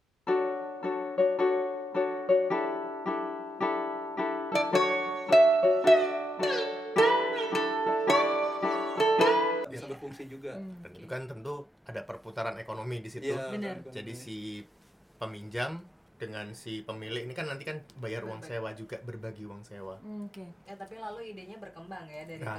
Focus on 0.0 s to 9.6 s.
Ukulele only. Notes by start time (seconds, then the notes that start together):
0.27 D4 F#4 A4 C#5
0.83 D4 F#4 A4 C#5
1.18 D4 F#4 C#5
1.39 D4 F#4 A4 C#5
1.94 D4 F#4 A4 C#5
2.29 D4 F#4 C#5
2.50 D4 E4 G4 A4
3.06 D4 E4 G4 A4
3.60 D4 E4 G4 A4
4.17 D4 E4 G4 A4
4.52 D4 E4 A4
4.73 D4 F#4 A4 C#5
5.28 D4 F#4 A4 C#5
5.63 D4 F#4 C#5
5.84 D4 F#4 A4
6.39 D4 F#4 A4 C#5
6.96 D4 E4 G4 A4
7.52 D4 E4 G4 A4
7.86 D4 E4 A4
8.07 D4 E4 G4 A4
8.62 D4 E4 G4 A4
8.97 D4 E4 A4
9.18 D4 E4 G#4 B4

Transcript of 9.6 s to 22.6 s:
bisa Iya. berfungsi juga Hmm, dan itu kan tentu ada perputaran ekonomi di situ. Iya, Benar. kan, Jadi si peminjam dengan si pemilik ini kan nanti kan bayar uang sewa juga berbagi uang sewa. Oke. ya tapi lalu idenya berkembang ya dari Nah.